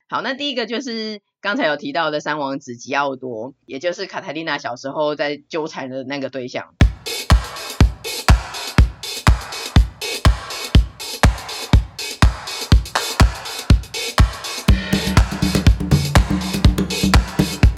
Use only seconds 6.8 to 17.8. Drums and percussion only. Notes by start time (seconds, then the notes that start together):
6.81 kick, closed hi-hat
7.06 open hi-hat
7.20 closed hi-hat
7.31 kick, clap, closed hi-hat
7.44 closed hi-hat
7.56 open hi-hat
7.70 closed hi-hat
7.80 kick, closed hi-hat
8.04 open hi-hat
8.18 closed hi-hat
8.29 kick, clap, closed hi-hat
8.54 open hi-hat
8.67 closed hi-hat
8.78 kick, closed hi-hat
9.03 open hi-hat
9.17 closed hi-hat
9.27 kick, clap, closed hi-hat
9.41 closed hi-hat
9.52 open hi-hat
9.66 closed hi-hat
9.76 kick, closed hi-hat
10.01 open hi-hat
10.14 closed hi-hat
10.25 kick, clap, closed hi-hat
10.50 open hi-hat
10.64 closed hi-hat
10.75 kick, closed hi-hat
11.00 open hi-hat
11.13 closed hi-hat
11.24 kick, clap, closed hi-hat
11.38 closed hi-hat
11.49 open hi-hat
11.62 closed hi-hat
11.73 kick, closed hi-hat
11.99 open hi-hat
12.11 closed hi-hat
12.23 kick, clap, closed hi-hat
12.47 open hi-hat
12.61 closed hi-hat
12.72 kick, closed hi-hat
12.85 closed hi-hat
12.96 clap, open hi-hat
13.10 closed hi-hat
13.20 kick, clap, closed hi-hat
13.35 closed hi-hat
13.45 open hi-hat
13.59 closed hi-hat
13.70 kick, closed hi-hat
13.83 closed hi-hat
13.94 open hi-hat
14.08 closed hi-hat
14.19 kick, clap, closed hi-hat
14.33 closed hi-hat
14.44 open hi-hat
14.58 closed hi-hat
14.68 kick, closed hi-hat, crash, muted conga, high conga
14.93 open hi-hat, muted conga
15.07 closed hi-hat, high conga
15.17 kick, clap, closed hi-hat
15.31 closed hi-hat, muted conga
15.42 open hi-hat, high conga
15.55 closed hi-hat, muted conga
15.67 kick, closed hi-hat
15.80 high conga
15.91 open hi-hat, muted conga, low conga
16.05 closed hi-hat
16.16 kick, clap, closed hi-hat, muted conga
16.30 high conga
16.41 open hi-hat
16.53 closed hi-hat, muted conga
16.65 kick, closed hi-hat, high conga
16.78 muted conga
16.90 open hi-hat
17.03 closed hi-hat, high conga
17.14 kick, clap, muted conga
17.28 closed hi-hat
17.39 open hi-hat, muted conga, high conga
17.53 closed hi-hat
17.63 kick, closed hi-hat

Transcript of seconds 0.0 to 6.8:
好，那第一个就是。刚才有提到的三王子吉奥多，也就是卡塔丽娜小时候在纠缠的那个对象。